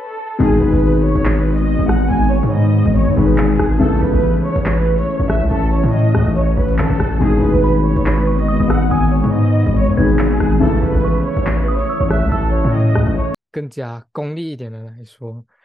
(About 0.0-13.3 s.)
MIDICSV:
0, 0, Header, 1, 7, 480
1, 0, Start_track
1, 0, Tempo, 425532
1, 453, Time_signature, 4, 2, 24, 8
1, 15054, End_track
2, 0, Start_track
2, 0, Title_t, "Synth bell"
2, 0, Program_c, 0, 98
2, 8617, Note_on_c, 0, 83, 80
2, 9292, Note_off_c, 0, 83, 0
2, 9330, Note_on_c, 0, 85, 77
2, 9560, Note_off_c, 0, 85, 0
2, 9570, Note_on_c, 0, 87, 87
2, 9799, Note_off_c, 0, 87, 0
2, 9810, Note_on_c, 0, 88, 76
2, 10039, Note_off_c, 0, 88, 0
2, 10053, Note_on_c, 0, 87, 107
2, 10504, Note_off_c, 0, 87, 0
2, 11250, Note_on_c, 0, 92, 86
2, 11480, Note_off_c, 0, 92, 0
2, 12459, Note_on_c, 0, 85, 81
2, 13133, Note_off_c, 0, 85, 0
2, 13178, Note_on_c, 0, 87, 93
2, 13404, Note_off_c, 0, 87, 0
2, 13418, Note_on_c, 0, 88, 88
2, 13644, Note_off_c, 0, 88, 0
2, 13654, Note_on_c, 0, 90, 78
2, 13882, Note_off_c, 0, 90, 0
2, 13895, Note_on_c, 0, 88, 108
2, 14346, Note_off_c, 0, 88, 0
2, 15054, End_track
3, 0, Start_track
3, 0, Title_t, "Violin section"
3, 0, Program_c, 1, 48
3, 0, Note_on_c, 1, 69, 80
3, 423, Note_off_c, 1, 69, 0
3, 455, Note_on_c, 1, 68, 95
3, 672, Note_off_c, 1, 68, 0
3, 689, Note_on_c, 1, 71, 80
3, 1143, Note_off_c, 1, 71, 0
3, 1174, Note_on_c, 1, 73, 84
3, 1519, Note_off_c, 1, 73, 0
3, 1545, Note_on_c, 1, 71, 72
3, 1760, Note_off_c, 1, 71, 0
3, 1781, Note_on_c, 1, 75, 94
3, 2112, Note_off_c, 1, 75, 0
3, 2140, Note_on_c, 1, 78, 88
3, 2354, Note_off_c, 1, 78, 0
3, 2375, Note_on_c, 1, 80, 108
3, 2592, Note_off_c, 1, 80, 0
3, 2617, Note_on_c, 1, 73, 83
3, 2833, Note_off_c, 1, 73, 0
3, 2854, Note_on_c, 1, 75, 92
3, 3305, Note_off_c, 1, 75, 0
3, 3339, Note_on_c, 1, 73, 91
3, 3554, Note_off_c, 1, 73, 0
3, 3577, Note_on_c, 1, 71, 71
3, 3793, Note_off_c, 1, 71, 0
3, 3815, Note_on_c, 1, 68, 78
3, 4265, Note_off_c, 1, 68, 0
3, 4292, Note_on_c, 1, 69, 88
3, 4510, Note_off_c, 1, 69, 0
3, 4535, Note_on_c, 1, 71, 80
3, 4985, Note_off_c, 1, 71, 0
3, 5009, Note_on_c, 1, 73, 82
3, 5356, Note_off_c, 1, 73, 0
3, 5381, Note_on_c, 1, 71, 81
3, 5598, Note_off_c, 1, 71, 0
3, 5618, Note_on_c, 1, 73, 93
3, 5951, Note_off_c, 1, 73, 0
3, 5975, Note_on_c, 1, 76, 86
3, 6192, Note_off_c, 1, 76, 0
3, 6215, Note_on_c, 1, 69, 99
3, 6432, Note_off_c, 1, 69, 0
3, 6454, Note_on_c, 1, 73, 89
3, 6671, Note_off_c, 1, 73, 0
3, 6689, Note_on_c, 1, 75, 87
3, 7142, Note_off_c, 1, 75, 0
3, 7176, Note_on_c, 1, 73, 86
3, 7392, Note_off_c, 1, 73, 0
3, 7416, Note_on_c, 1, 71, 73
3, 7632, Note_off_c, 1, 71, 0
3, 7652, Note_on_c, 1, 69, 79
3, 8104, Note_off_c, 1, 69, 0
3, 8135, Note_on_c, 1, 68, 96
3, 8352, Note_off_c, 1, 68, 0
3, 8370, Note_on_c, 1, 71, 81
3, 8823, Note_off_c, 1, 71, 0
3, 8854, Note_on_c, 1, 73, 85
3, 9199, Note_off_c, 1, 73, 0
3, 9225, Note_on_c, 1, 71, 69
3, 9440, Note_off_c, 1, 71, 0
3, 9461, Note_on_c, 1, 75, 93
3, 9793, Note_off_c, 1, 75, 0
3, 9819, Note_on_c, 1, 78, 88
3, 10034, Note_off_c, 1, 78, 0
3, 10055, Note_on_c, 1, 80, 106
3, 10272, Note_off_c, 1, 80, 0
3, 10298, Note_on_c, 1, 73, 81
3, 10513, Note_off_c, 1, 73, 0
3, 10535, Note_on_c, 1, 75, 94
3, 10985, Note_off_c, 1, 75, 0
3, 11020, Note_on_c, 1, 73, 91
3, 11234, Note_off_c, 1, 73, 0
3, 11257, Note_on_c, 1, 71, 75
3, 11473, Note_off_c, 1, 71, 0
3, 11495, Note_on_c, 1, 68, 78
3, 11946, Note_off_c, 1, 68, 0
3, 11972, Note_on_c, 1, 69, 91
3, 12190, Note_off_c, 1, 69, 0
3, 12215, Note_on_c, 1, 71, 79
3, 12666, Note_off_c, 1, 71, 0
3, 12689, Note_on_c, 1, 73, 82
3, 13036, Note_off_c, 1, 73, 0
3, 13061, Note_on_c, 1, 71, 82
3, 13278, Note_off_c, 1, 71, 0
3, 13297, Note_on_c, 1, 73, 96
3, 13631, Note_off_c, 1, 73, 0
3, 13655, Note_on_c, 1, 76, 83
3, 13872, Note_off_c, 1, 76, 0
3, 13894, Note_on_c, 1, 69, 96
3, 14111, Note_off_c, 1, 69, 0
3, 14133, Note_on_c, 1, 73, 92
3, 14351, Note_off_c, 1, 73, 0
3, 14368, Note_on_c, 1, 75, 90
3, 14822, Note_off_c, 1, 75, 0
3, 14855, Note_on_c, 1, 73, 87
3, 15054, Note_off_c, 1, 73, 0
3, 15054, End_track
4, 0, Start_track
4, 0, Title_t, "Ambient pad"
4, 0, Program_c, 2, 92
4, 453, Note_on_c, 2, 51, 85
4, 453, Note_on_c, 2, 56, 75
4, 453, Note_on_c, 2, 59, 92
4, 4255, Note_off_c, 2, 51, 0
4, 4255, Note_off_c, 2, 56, 0
4, 4255, Note_off_c, 2, 59, 0
4, 4293, Note_on_c, 2, 52, 85
4, 4293, Note_on_c, 2, 57, 74
4, 4293, Note_on_c, 2, 61, 88
4, 8095, Note_off_c, 2, 52, 0
4, 8095, Note_off_c, 2, 57, 0
4, 8095, Note_off_c, 2, 61, 0
4, 8133, Note_on_c, 2, 51, 82
4, 8133, Note_on_c, 2, 56, 74
4, 8134, Note_on_c, 2, 59, 91
4, 11935, Note_off_c, 2, 51, 0
4, 11935, Note_off_c, 2, 56, 0
4, 11935, Note_off_c, 2, 59, 0
4, 11974, Note_on_c, 2, 52, 86
4, 11975, Note_on_c, 2, 57, 78
4, 11975, Note_on_c, 2, 61, 92
4, 15054, Note_off_c, 2, 52, 0
4, 15054, Note_off_c, 2, 57, 0
4, 15054, Note_off_c, 2, 61, 0
4, 15054, End_track
5, 0, Start_track
5, 0, Title_t, "Grand piano"
5, 0, Program_c, 3, 0
5, 436, Note_on_c, 3, 47, 77
5, 445, Note_on_c, 3, 51, 70
5, 454, Note_on_c, 3, 56, 67
5, 463, Note_on_c, 3, 63, 70
5, 472, Note_on_c, 3, 68, 76
5, 660, Control_c, 3, 64, 127
5, 3520, Note_off_c, 3, 47, 0
5, 3524, Note_off_c, 3, 51, 0
5, 3528, Note_off_c, 3, 56, 0
5, 3533, Note_off_c, 3, 63, 0
5, 3537, Note_off_c, 3, 68, 0
5, 3565, Note_on_c, 3, 47, 53
5, 3570, Note_on_c, 3, 51, 51
5, 3574, Note_on_c, 3, 56, 50
5, 3579, Note_on_c, 3, 63, 48
5, 3583, Note_on_c, 3, 68, 55
5, 4276, Note_on_c, 3, 49, 74
5, 4285, Note_on_c, 3, 52, 63
5, 4289, Note_off_c, 3, 47, 0
5, 4292, Note_off_c, 3, 51, 0
5, 4293, Note_on_c, 3, 57, 72
5, 4294, Note_off_c, 3, 56, 0
5, 4296, Note_off_c, 3, 63, 0
5, 4298, Note_off_c, 3, 68, 0
5, 4303, Note_on_c, 3, 64, 67
5, 4306, Control_c, 3, 64, 0
5, 4311, Note_on_c, 3, 69, 82
5, 4530, Control_c, 3, 64, 127
5, 8080, Note_off_c, 3, 49, 0
5, 8084, Note_off_c, 3, 52, 0
5, 8088, Note_off_c, 3, 57, 0
5, 8093, Note_off_c, 3, 64, 0
5, 8097, Note_off_c, 3, 69, 0
5, 8116, Note_on_c, 3, 47, 73
5, 8125, Note_on_c, 3, 51, 70
5, 8134, Note_on_c, 3, 56, 67
5, 8143, Note_on_c, 3, 63, 68
5, 8149, Control_c, 3, 64, 0
5, 8151, Note_on_c, 3, 68, 73
5, 8322, Control_c, 3, 64, 127
5, 11200, Note_off_c, 3, 47, 0
5, 11204, Note_off_c, 3, 51, 0
5, 11209, Note_off_c, 3, 56, 0
5, 11213, Note_off_c, 3, 63, 0
5, 11217, Note_off_c, 3, 68, 0
5, 11244, Note_on_c, 3, 47, 52
5, 11249, Note_on_c, 3, 51, 50
5, 11253, Note_on_c, 3, 56, 50
5, 11258, Note_on_c, 3, 63, 50
5, 11262, Note_on_c, 3, 68, 57
5, 11955, Note_on_c, 3, 49, 76
5, 11964, Note_on_c, 3, 52, 66
5, 11969, Note_off_c, 3, 47, 0
5, 11971, Note_off_c, 3, 51, 0
5, 11973, Note_off_c, 3, 56, 0
5, 11973, Note_on_c, 3, 57, 70
5, 11976, Note_off_c, 3, 63, 0
5, 11978, Note_off_c, 3, 68, 0
5, 11982, Note_on_c, 3, 64, 67
5, 11989, Control_c, 3, 64, 0
5, 11991, Note_on_c, 3, 69, 82
5, 12200, Control_c, 3, 64, 127
5, 15054, Note_off_c, 3, 49, 0
5, 15054, Note_off_c, 3, 52, 0
5, 15054, Note_off_c, 3, 57, 0
5, 15054, Note_off_c, 3, 64, 0
5, 15054, Note_off_c, 3, 69, 0
5, 15054, End_track
6, 0, Start_track
6, 0, Title_t, "808-style bass"
6, 0, Program_c, 4, 38
6, 453, Note_on_c, 4, 32, 112
6, 684, Note_off_c, 4, 32, 0
6, 694, Note_on_c, 4, 32, 101
6, 816, Note_off_c, 4, 32, 0
6, 821, Note_on_c, 4, 32, 106
6, 1281, Note_off_c, 4, 32, 0
6, 1301, Note_on_c, 4, 32, 105
6, 1992, Note_off_c, 4, 32, 0
6, 2021, Note_on_c, 4, 32, 107
6, 2359, Note_off_c, 4, 32, 0
6, 2374, Note_on_c, 4, 32, 113
6, 2726, Note_off_c, 4, 32, 0
6, 2741, Note_on_c, 4, 44, 103
6, 3202, Note_off_c, 4, 44, 0
6, 3221, Note_on_c, 4, 32, 111
6, 3461, Note_on_c, 4, 44, 102
6, 3478, Note_off_c, 4, 32, 0
6, 3568, Note_off_c, 4, 44, 0
6, 3574, Note_on_c, 4, 32, 104
6, 4034, Note_off_c, 4, 32, 0
6, 4054, Note_on_c, 4, 32, 100
6, 4284, Note_off_c, 4, 32, 0
6, 4293, Note_on_c, 4, 33, 115
6, 4524, Note_off_c, 4, 33, 0
6, 4534, Note_on_c, 4, 33, 104
6, 4656, Note_off_c, 4, 33, 0
6, 4661, Note_on_c, 4, 33, 104
6, 4891, Note_off_c, 4, 33, 0
6, 5141, Note_on_c, 4, 33, 101
6, 5602, Note_off_c, 4, 33, 0
6, 5861, Note_on_c, 4, 33, 107
6, 6101, Note_on_c, 4, 37, 99
6, 6118, Note_off_c, 4, 33, 0
6, 6208, Note_off_c, 4, 37, 0
6, 6214, Note_on_c, 4, 33, 112
6, 6566, Note_off_c, 4, 33, 0
6, 6581, Note_on_c, 4, 45, 109
6, 6933, Note_on_c, 4, 37, 104
6, 6950, Note_off_c, 4, 45, 0
6, 7054, Note_off_c, 4, 37, 0
6, 7061, Note_on_c, 4, 33, 101
6, 7400, Note_off_c, 4, 33, 0
6, 7414, Note_on_c, 4, 33, 106
6, 7654, Note_on_c, 4, 52, 108
6, 7671, Note_off_c, 4, 33, 0
6, 7774, Note_off_c, 4, 52, 0
6, 7780, Note_on_c, 4, 33, 103
6, 7889, Note_off_c, 4, 33, 0
6, 7894, Note_on_c, 4, 33, 104
6, 8124, Note_off_c, 4, 33, 0
6, 8134, Note_on_c, 4, 32, 110
6, 8364, Note_off_c, 4, 32, 0
6, 8374, Note_on_c, 4, 32, 104
6, 8496, Note_off_c, 4, 32, 0
6, 8501, Note_on_c, 4, 32, 101
6, 8962, Note_off_c, 4, 32, 0
6, 8981, Note_on_c, 4, 32, 103
6, 9672, Note_off_c, 4, 32, 0
6, 9701, Note_on_c, 4, 32, 103
6, 10040, Note_off_c, 4, 32, 0
6, 10054, Note_on_c, 4, 32, 113
6, 10406, Note_off_c, 4, 32, 0
6, 10421, Note_on_c, 4, 44, 102
6, 10882, Note_off_c, 4, 44, 0
6, 10901, Note_on_c, 4, 32, 104
6, 11141, Note_on_c, 4, 44, 98
6, 11158, Note_off_c, 4, 32, 0
6, 11248, Note_off_c, 4, 44, 0
6, 11254, Note_on_c, 4, 32, 100
6, 11714, Note_off_c, 4, 32, 0
6, 11734, Note_on_c, 4, 32, 105
6, 11964, Note_off_c, 4, 32, 0
6, 11974, Note_on_c, 4, 33, 117
6, 12204, Note_off_c, 4, 33, 0
6, 12214, Note_on_c, 4, 33, 106
6, 12336, Note_off_c, 4, 33, 0
6, 12341, Note_on_c, 4, 33, 103
6, 12571, Note_off_c, 4, 33, 0
6, 12821, Note_on_c, 4, 33, 103
6, 13282, Note_off_c, 4, 33, 0
6, 13541, Note_on_c, 4, 33, 113
6, 13781, Note_on_c, 4, 37, 101
6, 13797, Note_off_c, 4, 33, 0
6, 13888, Note_off_c, 4, 37, 0
6, 13893, Note_on_c, 4, 33, 111
6, 14246, Note_off_c, 4, 33, 0
6, 14260, Note_on_c, 4, 45, 106
6, 14613, Note_on_c, 4, 37, 98
6, 14630, Note_off_c, 4, 45, 0
6, 14734, Note_off_c, 4, 37, 0
6, 14740, Note_on_c, 4, 33, 102
6, 14849, Note_off_c, 4, 33, 0
6, 15054, End_track
7, 0, Start_track
7, 0, Title_t, "Drums"
7, 453, Note_on_c, 9, 42, 90
7, 453, Note_on_c, 9, 49, 108
7, 566, Note_off_c, 9, 42, 0
7, 566, Note_off_c, 9, 49, 0
7, 821, Note_on_c, 9, 42, 50
7, 896, Note_off_c, 9, 42, 0
7, 896, Note_on_c, 9, 42, 65
7, 976, Note_off_c, 9, 42, 0
7, 976, Note_on_c, 9, 42, 76
7, 1089, Note_off_c, 9, 42, 0
7, 1302, Note_on_c, 9, 42, 92
7, 1414, Note_off_c, 9, 42, 0
7, 1414, Note_on_c, 9, 39, 114
7, 1416, Note_on_c, 9, 42, 71
7, 1527, Note_off_c, 9, 39, 0
7, 1529, Note_off_c, 9, 42, 0
7, 1781, Note_on_c, 9, 42, 100
7, 1894, Note_off_c, 9, 42, 0
7, 2135, Note_on_c, 9, 37, 101
7, 2136, Note_on_c, 9, 42, 80
7, 2247, Note_off_c, 9, 37, 0
7, 2249, Note_off_c, 9, 42, 0
7, 2264, Note_on_c, 9, 42, 78
7, 2373, Note_off_c, 9, 42, 0
7, 2373, Note_on_c, 9, 42, 91
7, 2486, Note_off_c, 9, 42, 0
7, 2741, Note_on_c, 9, 42, 77
7, 2854, Note_off_c, 9, 42, 0
7, 3222, Note_on_c, 9, 42, 91
7, 3335, Note_off_c, 9, 42, 0
7, 3336, Note_on_c, 9, 42, 72
7, 3449, Note_off_c, 9, 42, 0
7, 3701, Note_on_c, 9, 42, 98
7, 3813, Note_off_c, 9, 42, 0
7, 3813, Note_on_c, 9, 39, 117
7, 3817, Note_on_c, 9, 42, 84
7, 3926, Note_off_c, 9, 39, 0
7, 3930, Note_off_c, 9, 42, 0
7, 4054, Note_on_c, 9, 37, 99
7, 4056, Note_on_c, 9, 42, 76
7, 4167, Note_off_c, 9, 37, 0
7, 4169, Note_off_c, 9, 42, 0
7, 4181, Note_on_c, 9, 42, 43
7, 4256, Note_off_c, 9, 42, 0
7, 4256, Note_on_c, 9, 42, 60
7, 4336, Note_off_c, 9, 42, 0
7, 4336, Note_on_c, 9, 42, 75
7, 4449, Note_off_c, 9, 42, 0
7, 4661, Note_on_c, 9, 42, 47
7, 4736, Note_off_c, 9, 42, 0
7, 4736, Note_on_c, 9, 42, 65
7, 4816, Note_off_c, 9, 42, 0
7, 4816, Note_on_c, 9, 42, 81
7, 4929, Note_off_c, 9, 42, 0
7, 5142, Note_on_c, 9, 42, 90
7, 5254, Note_on_c, 9, 39, 113
7, 5255, Note_off_c, 9, 42, 0
7, 5256, Note_on_c, 9, 42, 72
7, 5367, Note_off_c, 9, 39, 0
7, 5368, Note_off_c, 9, 42, 0
7, 5620, Note_on_c, 9, 42, 97
7, 5733, Note_off_c, 9, 42, 0
7, 5974, Note_on_c, 9, 37, 100
7, 5976, Note_on_c, 9, 42, 76
7, 6087, Note_off_c, 9, 37, 0
7, 6089, Note_off_c, 9, 42, 0
7, 6103, Note_on_c, 9, 42, 76
7, 6213, Note_off_c, 9, 42, 0
7, 6213, Note_on_c, 9, 42, 92
7, 6326, Note_off_c, 9, 42, 0
7, 6581, Note_on_c, 9, 42, 50
7, 6637, Note_off_c, 9, 42, 0
7, 6637, Note_on_c, 9, 42, 60
7, 6694, Note_off_c, 9, 42, 0
7, 6694, Note_on_c, 9, 42, 67
7, 6757, Note_off_c, 9, 42, 0
7, 6757, Note_on_c, 9, 42, 78
7, 6870, Note_off_c, 9, 42, 0
7, 6933, Note_on_c, 9, 37, 104
7, 7046, Note_off_c, 9, 37, 0
7, 7062, Note_on_c, 9, 42, 90
7, 7174, Note_off_c, 9, 42, 0
7, 7176, Note_on_c, 9, 42, 71
7, 7289, Note_off_c, 9, 42, 0
7, 7540, Note_on_c, 9, 42, 99
7, 7653, Note_off_c, 9, 42, 0
7, 7653, Note_on_c, 9, 39, 110
7, 7657, Note_on_c, 9, 42, 85
7, 7766, Note_off_c, 9, 39, 0
7, 7770, Note_off_c, 9, 42, 0
7, 7894, Note_on_c, 9, 37, 100
7, 7896, Note_on_c, 9, 42, 75
7, 8007, Note_off_c, 9, 37, 0
7, 8009, Note_off_c, 9, 42, 0
7, 8021, Note_on_c, 9, 42, 42
7, 8134, Note_off_c, 9, 42, 0
7, 8134, Note_on_c, 9, 42, 78
7, 8246, Note_off_c, 9, 42, 0
7, 8501, Note_on_c, 9, 42, 49
7, 8576, Note_off_c, 9, 42, 0
7, 8576, Note_on_c, 9, 42, 64
7, 8656, Note_off_c, 9, 42, 0
7, 8656, Note_on_c, 9, 42, 80
7, 8769, Note_off_c, 9, 42, 0
7, 8982, Note_on_c, 9, 42, 92
7, 9094, Note_off_c, 9, 42, 0
7, 9094, Note_on_c, 9, 39, 114
7, 9096, Note_on_c, 9, 42, 73
7, 9207, Note_off_c, 9, 39, 0
7, 9208, Note_off_c, 9, 42, 0
7, 9461, Note_on_c, 9, 42, 98
7, 9573, Note_off_c, 9, 42, 0
7, 9815, Note_on_c, 9, 37, 98
7, 9817, Note_on_c, 9, 42, 77
7, 9928, Note_off_c, 9, 37, 0
7, 9929, Note_off_c, 9, 42, 0
7, 9944, Note_on_c, 9, 42, 77
7, 10054, Note_off_c, 9, 42, 0
7, 10054, Note_on_c, 9, 42, 93
7, 10167, Note_off_c, 9, 42, 0
7, 10422, Note_on_c, 9, 42, 80
7, 10535, Note_off_c, 9, 42, 0
7, 10902, Note_on_c, 9, 42, 89
7, 11015, Note_off_c, 9, 42, 0
7, 11016, Note_on_c, 9, 42, 73
7, 11129, Note_off_c, 9, 42, 0
7, 11381, Note_on_c, 9, 42, 98
7, 11493, Note_on_c, 9, 39, 110
7, 11494, Note_off_c, 9, 42, 0
7, 11497, Note_on_c, 9, 42, 86
7, 11606, Note_off_c, 9, 39, 0
7, 11610, Note_off_c, 9, 42, 0
7, 11735, Note_on_c, 9, 37, 101
7, 11736, Note_on_c, 9, 42, 78
7, 11848, Note_off_c, 9, 37, 0
7, 11849, Note_off_c, 9, 42, 0
7, 11861, Note_on_c, 9, 42, 46
7, 11936, Note_off_c, 9, 42, 0
7, 11936, Note_on_c, 9, 42, 58
7, 12016, Note_off_c, 9, 42, 0
7, 12016, Note_on_c, 9, 42, 76
7, 12129, Note_off_c, 9, 42, 0
7, 12341, Note_on_c, 9, 42, 50
7, 12416, Note_off_c, 9, 42, 0
7, 12416, Note_on_c, 9, 42, 64
7, 12496, Note_off_c, 9, 42, 0
7, 12496, Note_on_c, 9, 42, 78
7, 12609, Note_off_c, 9, 42, 0
7, 12822, Note_on_c, 9, 42, 88
7, 12934, Note_on_c, 9, 39, 114
7, 12935, Note_off_c, 9, 42, 0
7, 12936, Note_on_c, 9, 42, 70
7, 13047, Note_off_c, 9, 39, 0
7, 13049, Note_off_c, 9, 42, 0
7, 13300, Note_on_c, 9, 42, 100
7, 13413, Note_off_c, 9, 42, 0
7, 13654, Note_on_c, 9, 37, 100
7, 13656, Note_on_c, 9, 42, 77
7, 13767, Note_off_c, 9, 37, 0
7, 13769, Note_off_c, 9, 42, 0
7, 13783, Note_on_c, 9, 42, 78
7, 13893, Note_off_c, 9, 42, 0
7, 13893, Note_on_c, 9, 42, 89
7, 14006, Note_off_c, 9, 42, 0
7, 14260, Note_on_c, 9, 42, 47
7, 14317, Note_off_c, 9, 42, 0
7, 14317, Note_on_c, 9, 42, 60
7, 14374, Note_off_c, 9, 42, 0
7, 14374, Note_on_c, 9, 42, 69
7, 14437, Note_off_c, 9, 42, 0
7, 14437, Note_on_c, 9, 42, 80
7, 14550, Note_off_c, 9, 42, 0
7, 14613, Note_on_c, 9, 37, 106
7, 14725, Note_off_c, 9, 37, 0
7, 14741, Note_on_c, 9, 42, 90
7, 14854, Note_off_c, 9, 42, 0
7, 15054, End_track
0, 0, End_of_file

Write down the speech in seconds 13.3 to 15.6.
更加功利一点的来说，